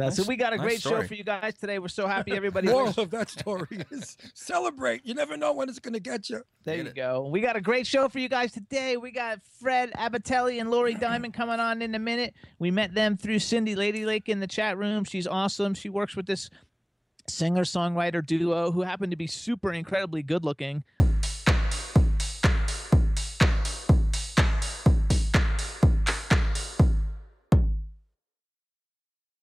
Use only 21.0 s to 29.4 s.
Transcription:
21.23 open hi-hat loud
21.47 kick loud
21.47 clap loud
21.71 open hi-hat medium
21.96 kick loud
22.20 open hi-hat loud
22.44 kick loud
22.44 clap loud
22.68 open hi-hat loud
22.92 kick loud
23.17 open hi-hat loud
23.41 kick loud
23.41 clap loud
23.65 open hi-hat loud
23.89 kick loud
24.13 open hi-hat loud
24.38 kick loud
24.38 clap loud
24.62 open hi-hat medium
24.86 kick loud
25.10 kick medium
25.10 open hi-hat loud
25.34 kick loud
25.34 clap loud
25.59 open hi-hat loud
25.83 kick loud
26.07 clap medium
26.07 open hi-hat loud
26.31 kick loud
26.31 clap loud
26.55 open hi-hat loud
26.79 kick loud
27.52 kick loud

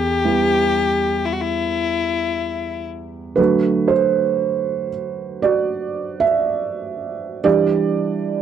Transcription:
0.00 3.34 E2 medium
0.00 1.27 G4 medium
0.24 3.34 G3 soft
0.24 3.34 B3 soft
0.24 3.34 E4 soft
1.26 1.34 E4 medium
1.33 1.42 F#4 medium
1.41 2.86 E4 medium
3.36 4.88 D3 soft
3.36 4.88 F#3 soft
3.36 4.89 A3 soft
3.36 5.39 F#4 medium
3.36 3.91 B4 medium
3.88 4.87 C5 medium
5.42 7.40 F#4 medium
5.42 6.21 D5 medium
6.20 7.48 E5 medium
7.44 8.41 E3 soft
7.44 8.41 G3 soft
7.44 8.41 D4 medium
7.44 8.41 G4 medium
7.44 8.41 D5 medium

